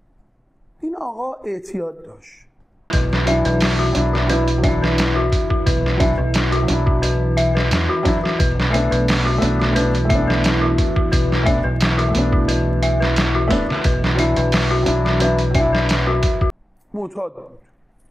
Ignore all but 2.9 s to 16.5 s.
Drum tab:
HH |x-xxo-x-xxx-x-x-|x-x-xxx-x-x-x-x-|x-xxo-x-xxx-x-x-|x-x-xxx-x-x-x-x-|
SD |-o--o--o---oo---|-o--o------oo--o|-o--o--o---oo---|-o--o------oo--o|
BD |o---------o---oo|o-o----o------o-|o---------o---oo|o-o----o------o-|

HH |x-xxo-x-xxx-x-x-|
SD |-o--o--o---oo---|
BD |o---------o---oo|